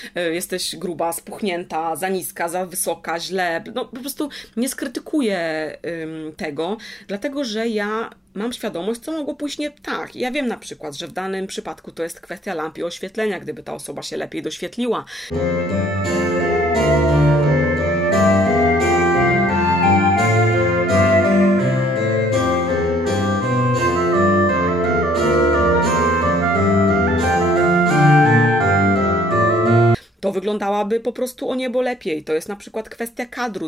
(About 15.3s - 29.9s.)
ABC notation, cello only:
X:1
M:3/4
L:1/8
Q:1/4=86
K:F
V:1 name="Cello" clef=bass
F,, G,, F,, E,, D,, D, | E,, F,, G,, E,, F,, C,, | [K:C] F,, G,, A,, F,, G,, G, | C, A,, F,, E,, G,, B,, |
[K:F] F,, G,, F,, E,, D,, F,, | E,, F,, G,, E,, F,, F, | D, B,, G,, F,, A,, B,, |]